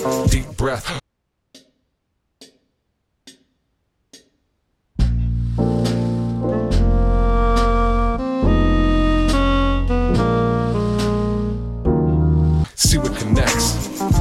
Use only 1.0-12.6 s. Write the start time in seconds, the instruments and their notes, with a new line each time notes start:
1.54 closed hi-hat
2.41 closed hi-hat
3.27 closed hi-hat
4.13 closed hi-hat
4.99 upright bass A#1, brush sweep, snare
5.58 upright piano A#2 F3 C4 D4 A4
5.84 snare, hi-hat pedal
6.41 upright piano C4 D4 F4 C5
6.50 tenor saxophone A3
6.71 upright bass F1, brush sweep, snare
6.78 tenor saxophone A#3
7.56 snare, hi-hat pedal
8.15 tenor saxophone C4, muted upright bass stroke
8.42 upright bass F1, upright piano F3 G#3 B3 D#4 G#4, brush sweep
8.47 tenor saxophone D#4
9.28 snare, hi-hat pedal
9.33 tenor saxophone C#4
9.89 tenor saxophone B3
10.08 upright piano F3 G#3
10.13 upright bass A#1, upright piano A#3 D4, brush sweep, snare
10.18 tenor saxophone A#3, upright piano G#4
10.74 tenor saxophone G#3
10.98 snare, hi-hat pedal
11.84 upright bass D#2, upright piano C#3 D#3 F#3 A#3 F4, brush sweep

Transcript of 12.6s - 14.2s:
see what connects.